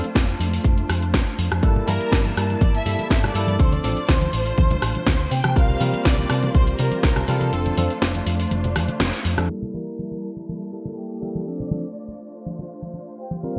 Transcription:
Already playing: string section A3 D4 F4 C5
0.04 muted picked electric bass stroke, closed hi-hat
0.15 picked electric bass F1, kick, snare, closed hi-hat
0.29 closed hi-hat
0.40 picked electric bass F2, open hi-hat
0.53 open hi-hat
0.64 picked electric bass F1, kick, closed hi-hat
0.78 closed hi-hat
0.89 picked electric bass F2, cross-stick, open hi-hat
1.02 closed hi-hat
1.14 picked electric bass F1, kick, snare, closed hi-hat
1.27 closed hi-hat
1.39 picked electric bass F2, open hi-hat
1.52 picked electric bass F2, cross-stick, closed hi-hat
1.63 picked electric bass G1, tine electric piano G3 A#3 E4 A4, string section G3 A#3 E4 A5, kick, closed hi-hat, muted conga
1.76 low conga
1.86 picked electric bass G2, tine electric piano G3 A#3 E4 A#4, violin section A#4, open hi-hat, high conga
2.00 muted picked electric bass stroke, closed hi-hat
2.12 picked electric bass G1, kick, snare, closed hi-hat, muted conga
2.26 high conga
2.37 picked electric bass G2, cross-stick, open hi-hat
2.50 closed hi-hat, muted conga
2.61 picked electric bass G1, violin section D5, kick, closed hi-hat, high conga
2.75 violin section E5, closed hi-hat
2.85 picked electric bass G2, tine electric piano G3 A#3 E4 A4, open hi-hat, low conga
2.99 muted picked electric bass stroke, closed hi-hat, muted conga, high conga
3.10 picked electric bass G1, violin section E5, kick, snare, closed hi-hat
3.24 violin section D5, cross-stick, closed hi-hat, low conga
3.35 picked electric bass G2, tine electric piano G3 A#3 E4 A4, open hi-hat, muted conga
3.47 picked electric bass G2, closed hi-hat, high conga
3.59 picked electric bass D2, tine electric piano F3 C4 D4 A4, string section A3 D4 F4 C5, violin section C5, kick, closed hi-hat
3.72 violin section D5, closed hi-hat, low conga
3.84 picked electric bass A1, tine electric piano F3 C4 D4 A4, open hi-hat, muted conga, high conga
3.97 closed hi-hat
4.09 picked electric bass D2, violin section C5, kick, snare, closed hi-hat
4.22 closed hi-hat, muted conga, high conga
4.33 picked electric bass A1, open hi-hat
4.46 open hi-hat
4.58 picked electric bass D2, kick, closed hi-hat, high conga
4.70 closed hi-hat, muted conga, low conga
4.82 picked electric bass A1, cross-stick, open hi-hat
4.95 closed hi-hat, high conga, low conga
5.07 picked electric bass D2, kick, snare, closed hi-hat, muted conga
5.20 closed hi-hat
5.31 picked electric bass C3, string section A#3 F4 G4, violin section G5, open hi-hat
5.44 picked electric bass C3, cross-stick, closed hi-hat, high conga
5.55 picked electric bass C2, tine electric piano G3 C4 F4 A#4, violin section F5, kick, closed hi-hat, muted conga
5.70 low conga
5.80 picked electric bass C3, tine electric piano G3 C4 F4 A#4, open hi-hat, high conga
5.93 muted picked electric bass stroke, closed hi-hat, muted conga
6.05 picked electric bass C2, violin section D5, kick, snare, closed hi-hat
6.18 high conga
6.30 picked electric bass C3, cross-stick, open hi-hat
6.43 closed hi-hat, muted conga
6.55 picked electric bass C2, violin section C5, kick, closed hi-hat, high conga
6.67 closed hi-hat
6.79 picked electric bass C3, tine electric piano G3 C4 F4 A#4, violin section A#4, open hi-hat, muted conga, low conga
6.91 muted picked electric bass stroke, closed hi-hat, high conga
7.03 picked electric bass C2, violin section A#4, kick, snare, closed hi-hat
7.16 cross-stick, closed hi-hat, low conga
7.28 picked electric bass C3, tine electric piano G3 C4 F4 A#4, violin section A4, open hi-hat, muted conga
7.41 picked electric bass C3, closed hi-hat, high conga
7.53 picked electric bass F1, tine electric piano F3 C4 D4 A4, string section A3 D4, closed hi-hat
7.66 closed hi-hat, muted conga, low conga
7.77 picked electric bass F2, tine electric piano F3 C4 D4 A4, open hi-hat, high conga
7.90 muted picked electric bass stroke, closed hi-hat
8.02 picked electric bass F1, snare, closed hi-hat
8.15 closed hi-hat, muted conga, high conga
8.26 picked electric bass F2, open hi-hat
8.40 open hi-hat
8.51 picked electric bass F1, closed hi-hat, muted conga, high conga
8.64 closed hi-hat, low conga
8.76 picked electric bass F2, cross-stick, open hi-hat
8.88 muted picked electric bass stroke, closed hi-hat, high conga, low conga
9.00 picked electric bass F1, snare, closed hi-hat, muted conga
9.13 closed hi-hat
9.25 picked electric bass F2, open hi-hat
9.37 picked electric bass F2, tine electric piano F3 C4 D4 A4, cross-stick, closed hi-hat, muted conga, high conga
9.49 tine electric piano G3 A#3 E4 A4, string section G3 A#3 E4 A5, crash, muted conga
9.62 low conga
9.73 tine electric piano G3 A#3 E4 A#4, violin section A#4, high conga
9.99 muted conga
10.12 high conga
10.37 muted conga
10.48 violin section A4, high conga
10.72 tine electric piano G3 A#3 E4 A4
10.85 muted conga, high conga
10.97 violin section G4
11.21 tine electric piano G3 A#3 E4 A4, muted conga
11.35 high conga
11.46 tine electric piano F3 C4 D4 A4, string section A3 D4 F4 C5, violin section D5
11.60 low conga
11.71 tine electric piano F3 C4 D4 A4, muted conga, high conga
12.08 muted conga, high conga
12.21 shaker
12.46 high conga, shaker
12.59 muted conga
12.70 shaker
12.82 high conga
12.94 muted conga
13.19 string section A#3 G4, violin section G5, shaker
13.31 high conga
13.43 tine electric piano G3 C4 F4 A#4, violin section F5, muted conga, shaker

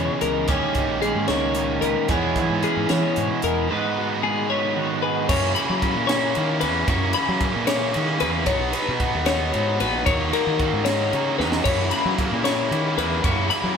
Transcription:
Already playing: clean electric guitar B2 C#3 G#3 B3 E4 B4 C#5, overdriven electric guitar C#3 E3 G#3 C#4 G#4
0.21 fingered electric bass C#2, clean electric guitar C#3 A#4, closed hi-hat
0.47 fingered electric bass D#2, overdriven electric guitar D#3 A#3 C#4 G4, clean electric guitar D#3 G#4 C#5, kick, closed hi-hat
0.75 fingered electric bass C#2, clean electric guitar D#4, kick, closed hi-hat
0.89 fingered electric bass A#1
1.02 clean electric guitar G#3 C#4 G#4, closed hi-hat
1.15 fingered electric bass G#2
1.28 fingered electric bass C#2, clean electric guitar A#4 C#5, snare, closed hi-hat
1.55 clean electric guitar A#2, closed hi-hat
1.59 clean electric guitar D#4
1.81 fingered electric bass C#2, clean electric guitar A#4 B4, closed hi-hat
2.09 fingered electric bass E2, overdriven electric guitar E3 G#3 B3, clean electric guitar E3 G#4 C#5, kick, closed hi-hat
2.13 overdriven electric guitar E4
2.36 fingered electric bass B1, clean electric guitar E4, kick, closed hi-hat
2.50 fingered electric bass G#2
2.63 clean electric guitar G#3 C#4 G#4, closed hi-hat
2.77 fingered electric bass G#2
2.89 fingered electric bass E3, clean electric guitar G#4 C#5, snare, closed hi-hat
3.16 fingered electric bass G#2, clean electric guitar B2 E4, closed hi-hat
3.42 fingered electric bass E2, clean electric guitar A#4, closed hi-hat
3.46 clean electric guitar G#4
3.67 overdriven electric guitar G#2 D#3 G#3 B3, clean electric guitar B4
3.72 clean electric guitar G#2 B4, overdriven electric guitar D#4
3.98 clean electric guitar F#4
4.23 clean electric guitar G#3 G#4
4.50 clean electric guitar B4 C#5
4.76 clean electric guitar D#3 F#4
5.03 clean electric guitar G#4 B4
5.29 overdriven electric guitar F#2 C#3 E3 A#3, fingered electric bass F#2, clean electric guitar C#5, kick, crash
5.33 overdriven electric guitar C#4
5.54 overdriven electric guitar E3 A#3 C#4, clean electric guitar B5, ride
5.70 fingered electric bass F#3
5.81 overdriven electric guitar C#3 E3 A#3 C#4, kick, ride
5.96 fingered electric bass A#2
6.07 overdriven electric guitar A#3 C#4, clean electric guitar C#5, snare, ride
6.13 overdriven electric guitar E3
6.34 overdriven electric guitar C#3 E3 A#3 C#4, fingered electric bass D#3, ride
6.61 fingered electric bass E2, overdriven electric guitar A#3 C#4, clean electric guitar B4, ride
6.66 overdriven electric guitar E3
6.86 overdriven electric guitar F#2 C#3 E3 A#3 C#4, fingered electric bass F#2, clean electric guitar C#5, kick, ride
7.13 overdriven electric guitar A#3 C#4, clean electric guitar B5, ride
7.17 overdriven electric guitar E3
7.29 fingered electric bass F#3
7.40 overdriven electric guitar C#3 E3 A#3 C#4, kick, ride
7.56 fingered electric bass A#2
7.66 overdriven electric guitar E3 A#3 C#4, clean electric guitar C#5, snare, ride
7.91 overdriven electric guitar C#3 E3 A#3 C#4, ride
7.96 fingered electric bass D#3
8.18 fingered electric bass E2, overdriven electric guitar E3 A#3 C#4, clean electric guitar B4, ride
8.45 fingered electric bass B1, overdriven electric guitar B2 F#3 B3 D#4, clean electric guitar C#5, kick, ride
8.72 overdriven electric guitar F#3 B3 D#4, clean electric guitar B4, ride
8.88 fingered electric bass B2
8.99 overdriven electric guitar B2 F#3 B3 D#4, kick, ride
9.15 fingered electric bass D#2
9.25 overdriven electric guitar B3 D#4, clean electric guitar C#5, snare, ride
9.29 overdriven electric guitar F#3
9.51 fingered electric bass G#2, overdriven electric guitar B2 F#3 B3 D#4, ride
9.78 fingered electric bass A#1, overdriven electric guitar F#3 B3 D#4, clean electric guitar B4, ride
10.04 fingered electric bass D#2, overdriven electric guitar D#3 F#3 A#3 D#4, clean electric guitar C#5, kick, ride
10.31 overdriven electric guitar F#3 A#3 D#4, clean electric guitar A#4, ride
10.47 fingered electric bass D#3
10.59 overdriven electric guitar D#3 F#3 A#3 D#4, kick, ride
10.73 fingered electric bass G#2
10.85 overdriven electric guitar A#3 D#4, clean electric guitar C#5, snare, ride
10.89 overdriven electric guitar F#3
11.12 fingered electric bass C#3, overdriven electric guitar D#3 F#3 A#3 D#4, ride
11.38 fingered electric bass E2, overdriven electric guitar F#3 A#3 D#4, clean electric guitar B4, snare
11.52 snare
11.64 fingered electric bass F#2, overdriven electric guitar F#2 C#3 E3, clean electric guitar C#5, kick, crash, ride
11.68 overdriven electric guitar A#3 E4
11.90 overdriven electric guitar E3 A#3 E4, clean electric guitar B5, ride
12.05 fingered electric bass F#3
12.15 overdriven electric guitar C#3 E3 A#3, kick, ride
12.19 overdriven electric guitar E4
12.32 fingered electric bass A#2
12.41 overdriven electric guitar E3 A#3 E4, clean electric guitar C#5, ride
12.46 snare
12.68 overdriven electric guitar C#3 E3 A#3 E4, fingered electric bass D#3
12.72 ride
12.95 fingered electric bass E2, overdriven electric guitar A#3 E4, clean electric guitar B4, ride
12.99 overdriven electric guitar E3
13.21 overdriven electric guitar F#2 C#3 E3 A#3 E4, fingered electric bass F#2, clean electric guitar C#5, kick, ride
13.48 overdriven electric guitar E3 A#3 E4, clean electric guitar B5, ride
13.64 fingered electric bass F#3

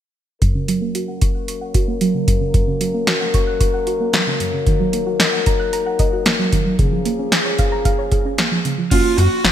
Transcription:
0.42 synth arpeggio sound F#2, french horn section F#3 A#3 C#4 A#4, kick, closed hi-hat
0.55 synth arpeggio sound C#3
0.68 synth arpeggio sound F#3, closed hi-hat
0.82 synth arpeggio sound A#3
0.95 synth arpeggio sound F#4, closed hi-hat
1.08 synth arpeggio sound F#5
1.21 synth arpeggio sound C#6, kick, closed hi-hat
1.35 synth arpeggio sound F#6
1.48 synth arpeggio sound C#6, closed hi-hat
1.61 synth arpeggio sound F#5
1.74 synth arpeggio sound F#4, kick, closed hi-hat
1.88 synth arpeggio sound A#3
2.01 synth arpeggio sound F#3, closed hi-hat
2.14 synth arpeggio sound C#3
2.28 synth arpeggio sound F#2, kick, closed hi-hat
2.41 synth arpeggio sound C#3
2.54 synth arpeggio sound F#2, kick, closed hi-hat
2.67 synth arpeggio sound C#3
2.81 synth arpeggio sound F#3, closed hi-hat
2.94 synth arpeggio sound A#3
3.07 synth arpeggio sound F#4, snare, closed hi-hat
3.21 synth arpeggio sound F#5
3.34 synth arpeggio sound C#6, kick, closed hi-hat
3.47 synth arpeggio sound F#6
3.60 synth arpeggio sound C#6, kick, closed hi-hat
3.74 synth arpeggio sound F#5
3.87 synth arpeggio sound F#4, closed hi-hat
4.00 synth arpeggio sound A#3
4.13 synth arpeggio sound F#3, snare, closed hi-hat
4.27 synth arpeggio sound C#3
4.40 synth arpeggio sound F#2, closed hi-hat
4.54 synth arpeggio sound C#3
4.67 synth arpeggio sound D#3, french horn section D#4, kick, closed hi-hat
4.80 synth arpeggio sound F#3
4.93 synth arpeggio sound A#3, closed hi-hat
5.06 synth arpeggio sound F#4
5.20 synth arpeggio sound D#5, snare, closed hi-hat
5.33 synth arpeggio sound F#5
5.46 synth arpeggio sound A#5, kick, closed hi-hat
5.60 synth arpeggio sound F#6
5.73 synth arpeggio sound A#5, closed hi-hat
5.86 synth arpeggio sound F#5
5.99 synth arpeggio sound D#5, kick, closed hi-hat
6.13 synth arpeggio sound F#4
6.26 synth arpeggio sound A#3, snare, closed hi-hat
6.39 synth arpeggio sound F#3
6.52 synth arpeggio sound D#3, kick, closed hi-hat
6.66 synth arpeggio sound F#3
6.79 synth arpeggio sound C#3, french horn section F3 A#3 C#4 G#4, kick, closed hi-hat
6.92 synth arpeggio sound F3
7.05 synth arpeggio sound A#3, closed hi-hat
7.19 synth arpeggio sound C#4
7.32 synth arpeggio sound G#4, snare, closed hi-hat
7.45 synth arpeggio sound C#5
7.59 synth arpeggio sound F5, kick, closed hi-hat
7.72 synth arpeggio sound A#5
7.85 synth arpeggio sound F5, kick, closed hi-hat
7.99 synth arpeggio sound C#5
8.12 synth arpeggio sound G#4, kick, closed hi-hat
8.25 synth arpeggio sound C#4
8.38 synth arpeggio sound A#3, snare, closed hi-hat
8.52 synth arpeggio sound F3
8.65 synth arpeggio sound C#3, closed hi-hat
8.78 synth arpeggio sound F3
8.91 analog synth bass F#1, synth keys A#3 C#4 F#4, lead electric guitar F4, kick, closed hi-hat, crash
9.18 analog synth bass F#2, lead electric guitar F#4, closed hi-hat
9.44 analog synth bass F#1, snare, closed hi-hat

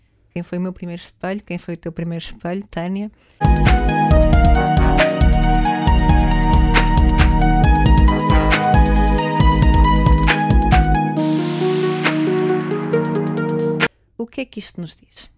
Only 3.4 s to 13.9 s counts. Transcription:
Already playing: tine electric piano D#3 G#3 B3 D#4, string section G#3 G#4 B4 D#5, synth keys G#5
3.43 808-style bass G#1, tine electric piano D#3 G#3 B3, kick, closed hi-hat
3.47 tine electric piano F4
3.56 closed hi-hat
3.67 808-style bass G#1, synth keys F#5, kick, clap, closed hi-hat
3.78 closed hi-hat
3.86 tine electric piano D#3 G#3 B3, synth keys G#5, closed hi-hat
3.91 tine electric piano D#4
4.09 808-style bass D#1, tine electric piano D#3 F#3 A#3, string section D#3 D#4 A#4 F#5, synth keys D#5, kick, closed hi-hat
4.13 tine electric piano D#4
4.23 closed hi-hat
4.33 808-style bass D#1, synth keys F5, kick, closed hi-hat
4.45 kick, closed hi-hat
4.55 brass ensemble F#2 A#2 D#3, synth keys F#5, closed hi-hat
4.67 closed hi-hat
4.77 808-style bass D#1, brass ensemble F#2 A#2 D#3, synth keys F#5, kick, closed hi-hat
4.99 synth keys D#5, clap, closed hi-hat
5.11 closed hi-hat
5.19 808-style bass D#1, tine electric piano D#3 F#3 A#3, synth keys F#5, kick, closed hi-hat
5.23 tine electric piano D#4
5.33 closed hi-hat
5.43 synth keys F#5, closed hi-hat
5.55 closed hi-hat
5.65 synth keys G#5, closed hi-hat
5.85 808-style bass D#1, tine electric piano D#3 F#3 A#3, synth keys A#5, kick, closed hi-hat
5.89 tine electric piano D#4
5.99 closed hi-hat
6.09 808-style bass D#1, synth keys G#5, kick, closed hi-hat
6.21 closed hi-hat
6.31 synth keys A#5, closed hi-hat
6.43 closed hi-hat
6.53 808-style bass D#1, kick, open hi-hat
6.76 synth keys A#5, clap, closed hi-hat
6.87 closed hi-hat
6.96 808-style bass D#1, tine electric piano D#3 F#3 A#3, kick, closed hi-hat
7.00 tine electric piano D#4
7.09 closed hi-hat
7.20 808-style bass D#1, kick, clap, closed hi-hat
7.31 closed hi-hat
7.39 tine electric piano D#3 F#3 A#3, synth keys F#5, closed hi-hat
7.44 tine electric piano D#4
7.62 808-style bass G#1, tine electric piano D#3 G#3 B3, string section G#3 G#4 B4 D#5, synth keys G#5, kick, closed hi-hat
7.66 tine electric piano D#4
7.75 closed hi-hat
7.86 808-style bass G#1, synth keys A#5, kick, closed hi-hat
7.98 kick, closed hi-hat
8.08 brass ensemble G#2 B2 D#3, synth keys B5, closed hi-hat
8.20 closed hi-hat
8.30 808-style bass G#1, brass ensemble G#2 B2 D#3, synth keys B5, kick, closed hi-hat
8.52 synth keys F#5, clap, closed hi-hat
8.64 closed hi-hat
8.72 808-style bass G#1, tine electric piano D#3 G#3 B3, synth keys G#5, kick, closed hi-hat
8.76 tine electric piano D#4
8.86 closed hi-hat
8.96 synth keys G#5, closed hi-hat
9.08 closed hi-hat
9.18 synth keys A#5, closed hi-hat
9.39 808-style bass G#1, tine electric piano D#3 G#3 B3, synth keys B5, kick, closed hi-hat
9.43 tine electric piano D#4
9.52 closed hi-hat
9.62 808-style bass G#1, synth keys A#5, kick, closed hi-hat
9.74 kick, closed hi-hat
9.84 synth keys B5, closed hi-hat
9.96 closed hi-hat
10.06 808-style bass G#1, kick, closed hi-hat, open hi-hat
10.12 closed hi-hat
10.18 closed hi-hat
10.23 closed hi-hat
10.28 synth keys G#5, clap, closed hi-hat
10.40 closed hi-hat
10.49 808-style bass G#1, tine electric piano D#3 G#3 B3, kick, closed hi-hat
10.53 tine electric piano F4
10.62 closed hi-hat
10.72 808-style bass G#1, synth keys F#5, kick, clap, closed hi-hat
10.84 closed hi-hat
10.92 tine electric piano D#3 G#3 B3, synth keys G#5, closed hi-hat
10.96 tine electric piano D#4
11.15 tine electric piano D#3 F#3 A#3, synth keys D#4, closed hi-hat, downlifter
11.19 tine electric piano D#4
11.28 closed hi-hat
11.38 synth keys F4, closed hi-hat
11.50 closed hi-hat
11.61 synth keys F#4, closed hi-hat
11.72 closed hi-hat
11.83 synth keys F#4, closed hi-hat
12.05 synth keys D#4, clap, closed hi-hat
12.17 closed hi-hat
12.25 tine electric piano D#3 F#3 A#3, synth keys F#4, closed hi-hat
12.29 tine electric piano D#4
12.39 closed hi-hat
12.49 synth keys F#4, closed hi-hat
12.61 closed hi-hat
12.71 synth keys G#4, closed hi-hat
12.91 tine electric piano D#3 F#3 A#3, synth keys A#4, closed hi-hat
12.95 tine electric piano D#4
13.05 closed hi-hat
13.15 synth keys G#4, closed hi-hat
13.27 closed hi-hat
13.37 synth keys A#4, closed hi-hat
13.49 closed hi-hat
13.59 open hi-hat
13.81 synth keys A#4, clap, closed hi-hat

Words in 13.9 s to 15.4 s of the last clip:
O que é que isto nos diz?